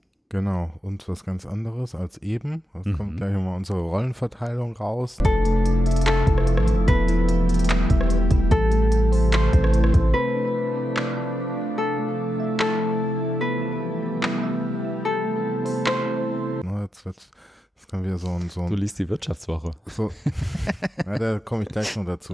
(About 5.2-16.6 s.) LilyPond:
<<
  \new Staff \with { instrumentName = "Harp" } { \time 4/4 \key a \minor \tempo 4 = 147 a'4 r4 a'2 | b'2 r2 | a'4 r4 c''4 r4 | b'2 r2 |
a'4 r4 a'2 | b'2 r2 | a'4 r4 c''4 r4 | }
  \new Staff \with { instrumentName = "Synth keys" } { \time 4/4 \key a \minor r8 a4 e''4 e'4. | b8 e'4 b8 e'8 e''4 e'8 | r8 a4 c''4 c'4. | c'8 d'4 c'8 d'8 d''4 d'8 |
r8 a4 e''4 e'4. | b8 e'4 b8 e'8 e''4 e'8 | r8 a4 c''4 c'4. | }
  \new Staff \with { instrumentName = "Ambient pad" } { \time 4/4 \key a \minor << { e'1 | g'1 | e'1 | <a d'>1 |
<a e'>1 | <b g'>1 | <c' e'>1 | } \\ { <c f a>1 | <e g>1 | <c a>1 | <c f>1~ |
<c f>1 | <e g>1 | <c a>1 | } >> }
  \new Staff \with { instrumentName = "808-style bass" } { \clef bass \time 4/4 \key a \minor f,,2~ f,,8 f,,8. a,,16. f,,16. | e,,2~ e,,8 e,,4 e,,8 | a,,2~ a,,8 a,,4 a,,8 | r1 |
r1 | r1 | r1 | }
  \new DrumStaff \with { instrumentName = "Drums" } \drummode { \time 4/4 <hh bd>8 hh8 hh8 hh32 hh32 hh32 hh32 <hc hh>8 <hh bd>16 ss16 hh16 ss16 hh8 | <hh bd>8 hh8 hh8 hh32 hh32 hh32 hh32 <hc hh>8 <hh bd>16 ss16 hh8 <hh bd>8 | <hh bd>8 hh8 hh8 hho8 <hc hh>8 <hh bd>16 ss16 hh16 ss16 <hh bd>8 | r4 r4 hc4 r4 |
r4 r4 hc4 r4 | r4 r4 hc4 r4 | r4 r8 hho8 hc4 r4 | }
>>